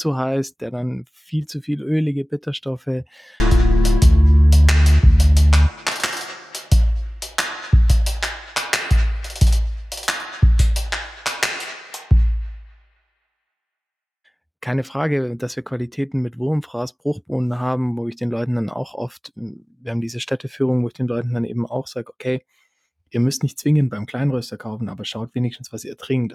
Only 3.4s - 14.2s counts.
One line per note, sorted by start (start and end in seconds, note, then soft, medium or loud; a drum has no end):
3.40 3.97 D1 loud
3.40 4.02 D3 medium
3.40 4.02 A3 medium
3.40 4.02 E4 medium
3.40 4.02 F4 medium
3.51 kick medium
3.51 closed hi-hat soft
3.85 closed hi-hat medium
4.02 4.98 D2 loud
4.02 kick loud
4.02 closed hi-hat medium
4.52 closed hi-hat medium
4.69 clap loud
4.86 closed hi-hat medium
5.03 5.65 D2 medium
5.03 kick loud
5.20 closed hi-hat medium
5.37 closed hi-hat medium
5.54 clap medium
5.54 closed hi-hat soft
5.87 clap medium
5.87 closed hi-hat soft
5.91 closed hi-hat soft
5.96 closed hi-hat soft
6.00 closed hi-hat soft
6.04 clap loud
6.04 closed hi-hat medium
6.08 closed hi-hat soft
6.13 closed hi-hat soft
6.17 closed hi-hat soft
6.21 closed hi-hat soft
6.55 closed hi-hat medium
6.72 kick loud
6.72 closed hi-hat medium
7.22 closed hi-hat medium
7.39 clap loud
7.39 closed hi-hat medium
7.73 kick loud
7.90 kick medium
7.90 closed hi-hat soft
8.06 closed hi-hat medium
8.23 clap medium
8.23 closed hi-hat soft
8.57 clap medium
8.57 closed hi-hat soft
8.74 clap loud
8.74 closed hi-hat medium
8.91 kick medium
8.91 closed hi-hat soft
9.24 closed hi-hat soft
9.30 closed hi-hat soft
9.36 closed hi-hat soft
9.41 kick loud
9.41 closed hi-hat medium
9.47 closed hi-hat soft
9.52 closed hi-hat soft
9.92 closed hi-hat soft
9.97 closed hi-hat soft
10.03 closed hi-hat soft
10.09 clap loud
10.09 closed hi-hat medium
10.14 closed hi-hat soft
10.20 closed hi-hat soft
10.42 kick loud
10.59 kick medium
10.59 closed hi-hat soft
10.76 closed hi-hat medium
10.93 clap medium
11.27 clap medium
11.27 closed hi-hat soft
11.43 clap loud
11.43 closed hi-hat medium
11.60 closed hi-hat soft
11.94 closed hi-hat soft
12.11 kick loud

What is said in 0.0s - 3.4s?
zu heiß, der dann viel zu viel ölige Bitterstoffe.